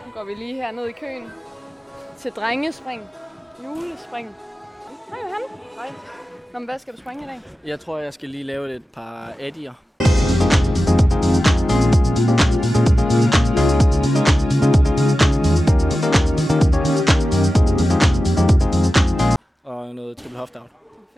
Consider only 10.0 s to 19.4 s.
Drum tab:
CC |x---------------|----------------|----------------|----------------|
HH |x-o-x-o-x-o-x-o-|x-o-x-o-x-o-x-o-|x-o-x-o-x-o-x-o-|x-o-x-o-x-o-x-o-|
SH |xxxxxxxxxxxxxxxx|xxxxxxxxxxxxxxxx|xxxxxxxxxxxxxxxx|xxxxxxxxxxxxxxxx|
CP |----x-------x---|----x-------x---|----x-------x---|----x-------x---|
SD |----o-------o---|----o-------o---|----o-------o---|----o-------o---|
BD |o---o---o---o---|o---o---o---o---|o---o---o---o---|o---o---o---o---|

CC |----------------|
HH |x-o-x-o-x-o-x-o-|
SH |xxxxxxxxxxxxxxxx|
CP |----x-------x---|
SD |----o-------o---|
BD |o---o---o---o---|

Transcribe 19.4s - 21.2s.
og noget triple hoft out.